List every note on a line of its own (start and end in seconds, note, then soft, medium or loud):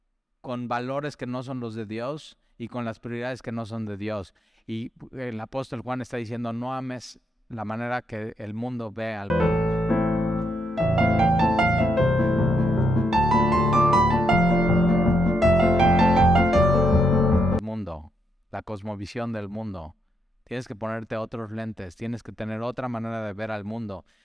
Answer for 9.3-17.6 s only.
9.30 9.41 E2 medium
9.30 9.44 G#3 soft
9.30 9.44 D4 soft
9.30 9.44 F4 soft
9.30 9.41 B4 medium
9.40 9.88 A1 medium
9.40 10.35 A4 medium
9.89 10.75 A3 medium
9.89 10.76 C4 medium
9.89 10.76 E4 medium
10.77 10.99 A0 medium
10.77 10.99 A1 medium
10.77 10.99 E5 medium
10.98 11.19 A3 soft
10.98 11.19 C4 soft
10.98 11.19 E4 soft
10.98 11.20 F5 medium
11.19 11.41 A0 medium
11.19 11.41 A1 medium
11.19 11.40 G5 medium
11.39 11.59 A3 soft
11.39 11.59 C4 soft
11.39 11.59 E4 soft
11.39 11.60 A5 medium
11.59 11.79 A0 medium
11.59 11.79 A1 soft
11.59 11.79 F5 loud
11.78 11.97 A3 soft
11.78 11.97 C4 soft
11.78 11.97 E4 soft
11.78 11.98 E5 medium
11.97 12.17 C1 soft
11.97 12.17 C2 medium
11.97 13.14 C5 medium
12.18 12.36 A3 soft
12.18 12.36 E4 soft
12.38 12.57 C1 medium
12.38 12.57 C2 medium
12.58 12.75 A3 soft
12.58 12.75 E4 soft
12.77 12.95 C1 medium
12.77 12.95 C2 medium
12.96 13.12 A3 soft
12.96 13.13 E4 soft
13.13 13.33 D1 soft
13.13 13.33 D2 medium
13.13 13.33 A5 loud
13.31 13.52 A3 soft
13.31 13.52 D4 soft
13.31 13.52 F4 soft
13.31 13.53 B5 medium
13.52 13.74 D1 medium
13.52 13.74 D2 medium
13.52 13.74 C6 loud
13.73 13.93 A3 soft
13.73 13.93 D4 soft
13.73 13.93 F4 soft
13.73 13.93 D6 loud
13.93 14.13 D1 medium
13.93 14.13 D2 medium
13.93 14.12 B5 loud
14.10 14.29 A3 soft
14.10 14.29 D4 soft
14.10 14.30 F4 soft
14.10 14.30 A5 medium
14.29 14.49 F1 medium
14.29 14.49 F2 medium
14.29 15.42 F5 loud
14.50 14.67 A3 soft
14.50 14.67 D4 soft
14.50 14.67 F4 soft
14.69 14.87 F1 medium
14.69 14.87 F2 medium
14.88 15.05 A3 medium
14.88 15.05 D4 medium
14.88 15.05 F4 medium
15.06 15.24 F1 medium
15.06 15.24 F2 medium
15.26 15.42 A3 soft
15.26 15.42 D4 soft
15.26 15.42 F4 medium
15.42 15.61 F1 medium
15.42 15.61 F2 medium
15.42 15.61 E5 loud
15.60 15.79 A3 medium
15.60 15.79 C4 medium
15.60 15.79 F4 medium
15.60 15.80 F5 medium
15.79 16.00 F1 medium
15.79 16.00 F2 medium
15.79 15.99 G5 loud
15.99 16.17 A3 medium
15.99 16.17 C4 soft
15.99 16.17 F4 medium
15.99 16.18 A5 loud
16.16 16.36 F1 medium
16.16 16.36 F2 medium
16.16 16.35 G5 loud
16.35 16.53 A3 soft
16.35 16.53 C4 soft
16.35 16.54 F4 medium
16.35 16.54 F5 medium
16.53 16.72 F#1 medium
16.53 16.72 F#2 medium
16.53 17.59 D5 loud
16.73 16.91 A3 soft
16.73 16.91 C4 medium
16.73 16.91 A4 medium
16.93 17.12 F#1 medium
16.93 17.12 F#2 medium
17.12 17.30 A3 soft
17.12 17.30 C4 soft
17.12 17.31 A4 soft
17.32 17.51 F#1 medium
17.32 17.51 F#2 medium
17.51 17.59 A3 soft
17.51 17.59 C4 soft
17.51 17.59 A4 soft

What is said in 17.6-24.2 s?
mundo, la cosmovisión del mundo. Tienes que ponerte otros lentes, tienes que tener otra manera de ver al mundo.